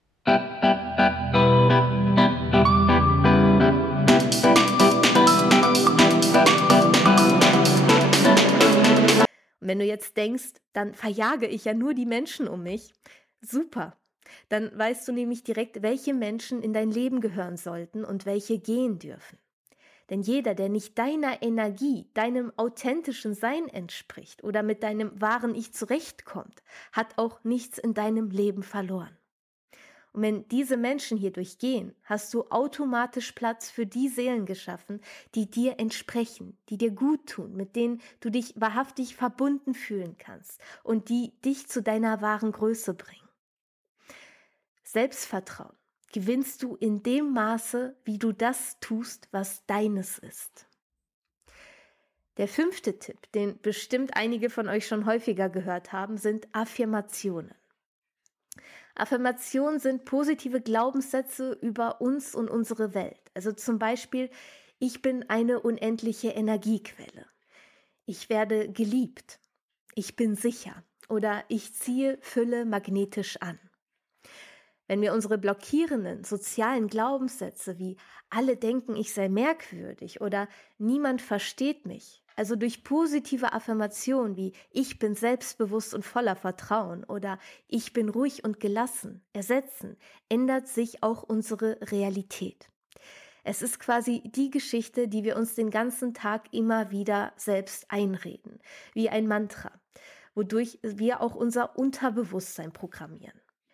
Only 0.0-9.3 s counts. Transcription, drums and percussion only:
4.08 snare soft
4.08 closed hi-hat medium
4.20 closed hi-hat soft
4.32 open hi-hat medium
4.44 closed hi-hat soft
4.56 snare soft
4.56 closed hi-hat medium
4.68 closed hi-hat soft
4.80 open hi-hat medium
4.92 closed hi-hat soft
5.03 snare soft
5.03 closed hi-hat medium
5.15 closed hi-hat soft
5.27 open hi-hat loud
5.39 closed hi-hat soft
5.51 snare medium
5.51 closed hi-hat medium
5.63 closed hi-hat soft
5.75 open hi-hat medium
5.87 closed hi-hat soft
5.87 high woodblock medium
5.99 snare medium
5.99 closed hi-hat medium
6.11 closed hi-hat soft
6.22 open hi-hat loud
6.34 closed hi-hat soft
6.46 snare medium
6.46 closed hi-hat medium
6.58 closed hi-hat soft
6.70 open hi-hat medium
6.70 high woodblock medium
6.82 closed hi-hat soft
6.94 snare medium
6.94 closed hi-hat medium
7.06 closed hi-hat soft
7.06 high woodblock medium
7.18 open hi-hat loud
7.18 high woodblock medium
7.30 closed hi-hat soft
7.41 snare medium
7.41 closed hi-hat medium
7.53 closed hi-hat soft
7.65 open hi-hat loud
7.77 closed hi-hat soft
7.89 snare medium
7.89 closed hi-hat medium
8.01 closed hi-hat soft
8.13 snare medium
8.13 open hi-hat loud
8.25 closed hi-hat soft
8.37 snare medium
8.37 closed hi-hat medium
8.49 closed hi-hat soft
8.61 snare medium
8.61 open hi-hat medium
8.73 closed hi-hat soft
8.84 snare medium
8.84 closed hi-hat medium
8.96 closed hi-hat soft
9.08 snare medium
9.08 open hi-hat loud
9.20 closed hi-hat soft

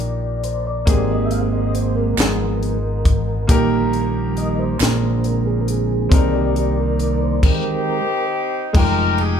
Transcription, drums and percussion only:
0.00 closed hi-hat soft
0.44 closed hi-hat medium
0.87 kick loud
0.87 closed hi-hat medium
1.31 closed hi-hat soft
1.75 closed hi-hat soft
2.18 snare medium
2.18 clap loud
2.18 closed hi-hat medium
2.63 closed hi-hat soft
3.05 kick medium
3.05 closed hi-hat medium
3.49 kick loud
3.49 closed hi-hat loud
3.93 closed hi-hat soft
4.37 closed hi-hat soft
4.80 snare medium
4.80 clap loud
4.80 closed hi-hat medium
5.24 closed hi-hat soft
5.68 closed hi-hat medium
6.12 kick loud
6.12 closed hi-hat loud
6.56 closed hi-hat soft
6.99 closed hi-hat soft
7.43 kick medium
7.43 crash medium
8.75 kick loud
8.75 crash medium
9.18 ride soft

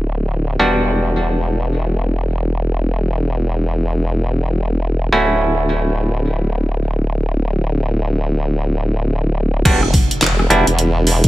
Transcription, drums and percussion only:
9.65 kick loud
9.65 closed hi-hat medium
9.65 crash loud
9.83 cross-stick medium
9.94 kick loud
9.94 open hi-hat medium
10.11 closed hi-hat medium
10.22 clap loud
10.22 closed hi-hat medium
10.39 cross-stick medium
10.50 closed hi-hat medium
10.67 closed hi-hat medium
10.79 closed hi-hat medium
11.07 open hi-hat medium
11.24 kick loud
11.24 closed hi-hat medium

